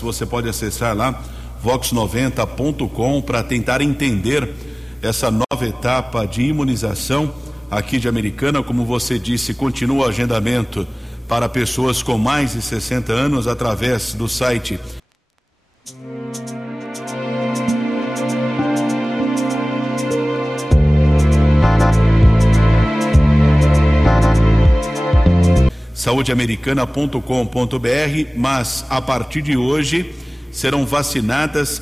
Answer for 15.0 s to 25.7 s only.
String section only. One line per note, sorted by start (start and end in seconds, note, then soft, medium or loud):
15.87 20.72 C3 medium
16.02 20.71 A#3 medium
16.64 22.67 D4 medium
16.99 25.69 F4 medium
17.06 25.69 C5 medium
20.72 25.56 D3 medium
21.08 25.56 A3 medium
21.08 25.56 E4 medium
25.56 25.69 C3 medium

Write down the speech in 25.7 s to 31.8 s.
saudeamericana.com.br, mas a partir de hoje serão vacinadas